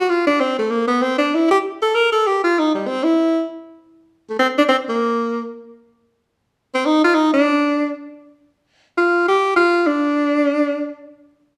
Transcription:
tenor saxophone
Already playing: F#4
0.09 F4
0.27 D4
0.40 C4
0.59 A3
0.70 A#3
0.88 B3
1.02 C4
1.18 D4
1.34 E4
1.51 G4
1.82 A4
1.95 A#4
2.12 A4
2.27 G4
2.44 F4
2.59 D#4
2.75 G3
2.87 C4
3.04 E4
4.30 A3
4.39 C4
4.58 D4
4.69 C4
4.89 A#3
6.75 C4
6.86 D#4
7.04 F4
7.15 D#4
7.33 D4
8.98 F4
9.28 G4
9.56 F4
9.87 D4

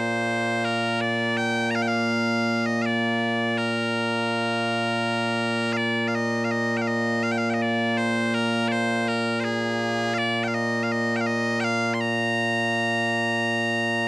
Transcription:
bagpipes
Already playing: A#2 A#3 C5
0.65 A#4
1.01 D5
1.37 G5
1.71 A#5
1.75 F5
1.82 G5
1.88 F5
2.66 D#5
2.82 D5 F5
3.58 A#4
5.73 F5
5.77 D5
6.08 F5
6.15 D#5
6.45 F5
6.51 D#5
6.77 G5
6.81 F5
6.88 D#5
7.23 F5
7.31 G5
7.38 F5
7.50 G5
7.54 D#5
7.62 D5
7.98 C5
8.34 A#4
8.68 C5 D5
9.08 A#4
9.40 C5
9.44 G#4
10.14 F5
10.18 D5
10.44 G5
10.48 F5
10.54 D#5
10.83 F5
10.92 D#5
11.16 G5
11.21 F5
11.27 D#5
11.60 F5 G5
11.94 C6
12.01 A#5

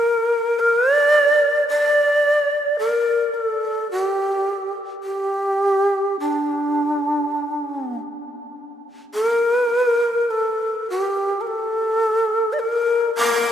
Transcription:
shakuhachi
Already playing: A#4
0.59 A#4
0.95 D5
1.69 D5
2.79 A#4
3.34 A#4
3.45 A4
3.91 G4
5.03 G4
6.20 D4
9.14 A#4
10.31 A4
10.90 G4
11.41 A#4
11.47 A4
12.53 D5
12.59 A#4
13.16 A#4

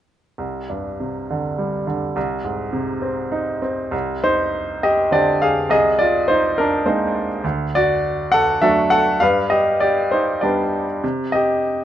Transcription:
grand piano
0.38 C2
0.70 G2
1.00 C3
1.30 D3
1.58 G3
1.87 D3
2.16 C2
2.44 G#2
2.73 C3
3.02 C4
3.32 D#4
3.62 C4
3.91 C2
4.24 D#4 C5
4.83 G4 D#5
5.11 D3 C4 D4 G4 D5
5.42 G#4 F5
5.70 C2 G#4 D#5
5.99 F4 D5
6.28 D#4 C5
6.58 D4 A#4
6.86 G#3 A#3 C4 D#4 C5
7.44 D2
7.75 F#4 D5
8.32 A4 F#5
8.62 F#3 A3 D4 A4 E5
8.90 A4 F#5
9.20 G2 B4 F5
9.50 G4 D#5
9.80 G4 D5
10.11 D#4 C5
10.41 G3 B3 D4 G4 D5
11.04 C3
11.32 G4 D#5

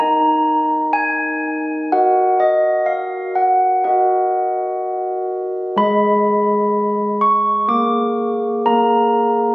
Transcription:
handbells
Already playing: A#4
0.00 D#4 D#5 A#5
0.93 G#5
1.92 F#4 A#4 D#5 F#5
2.40 D#5
2.86 F5
3.35 F#5
3.84 F#4 A#4 D#5 F#5
5.76 G#3 G#4 D#5 B5
7.21 C#6
7.68 A#3 G#4 A#4 D6
8.66 A#3 G#4 A#4 A#5

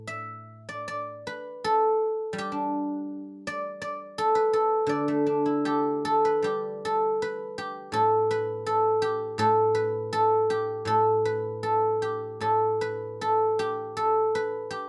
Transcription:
guzheng
Already playing: A2 A4 B4 D5
0.07 E5
0.69 D5
0.88 D5
1.27 B4
1.64 A4
2.33 G3
2.38 G4
2.52 D4
3.47 D5
3.82 D5
4.18 A4
4.35 B4
4.53 A4
4.87 D3 D5
5.08 A3
5.27 D4
5.46 E4
5.65 G4 A4
6.05 A4
6.25 B4
6.42 G3 G4
6.85 A4
7.22 B4
7.58 G4
7.92 A2 A4
8.31 B4
8.66 A4
9.02 G4
9.38 A2 A4
9.75 B4
10.13 A4
10.50 G4
10.85 A2 A4
11.25 B4
11.63 A4
12.02 G4
12.41 A2 A4
12.81 B4
13.21 A4
13.59 G4
13.97 A4
14.35 B4
14.71 G4

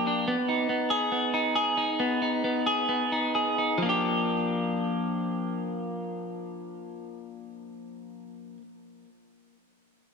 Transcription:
clean electric guitar
Already playing: F3 A#3 G4
0.07 D4
0.28 B3
0.49 D#4
0.69 B3
0.90 G#4
1.12 B3
1.34 D#4
1.55 G#4
1.77 D#4
2.00 B3
2.22 D#4
2.44 B3
2.66 G#4
2.89 B3
3.12 D#4
3.35 G#4
3.58 D#4
3.78 F3
3.82 A#3 D4
3.89 G4

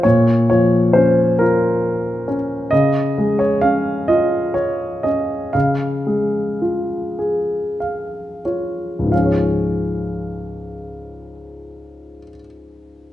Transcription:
grand piano
0.03 A#2 C#5
0.50 F3 C#5
0.93 C#4 C5
1.39 F4 A#4
2.28 C#4
2.71 C#3 D#5
3.18 G#3
3.39 C#5
3.61 C#4 F5
4.08 F4 D#5
4.54 C#5
5.03 C#4 D#5
5.53 C#3 F5
6.07 G#3
6.62 F4
7.19 G#4
7.80 F5
8.45 F4 C#5
8.99 C#2
9.04 G#2
9.10 F3 F5
9.15 C#4
9.21 G#4
9.26 C#5

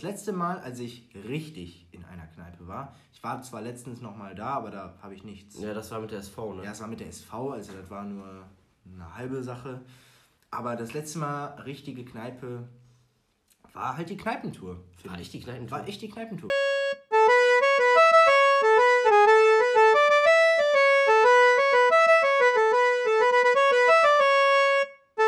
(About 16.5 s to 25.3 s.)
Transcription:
accordion
Already playing: C#5
17.12 A4
17.28 B4
17.62 C#5
17.79 B4
17.96 E5
18.12 E5
18.27 C#5
18.63 A4
18.77 B4
19.05 A4
19.11 G#4
19.27 A4
19.60 B4
19.75 A4
19.95 D5
20.10 D5
20.26 E5
20.59 D5
20.74 C#5
21.08 A4
21.24 B4
21.58 C#5
21.73 B4
21.91 E5
22.07 E5
22.23 C#5
22.41 B4
22.56 A4
22.72 B4
23.06 A4
23.21 B4
23.32 B4
23.44 B4
23.56 C#5
23.72 B4
23.88 E5
24.04 D5
24.20 C#5
25.19 A4

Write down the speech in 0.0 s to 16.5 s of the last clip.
letzte Mal, als ich richtig in einer Kneipe war, ich war zwar letztens noch mal da, aber da habe ich nichts. Ja, das war mit der SV, ne? Ja, es war mit der SV, also das war nur eine halbe Sache. Aber das letzte Mal richtige Kneipe war halt die Kneipentour. War ich. echt die Kneipentour? War echt die Kneipentour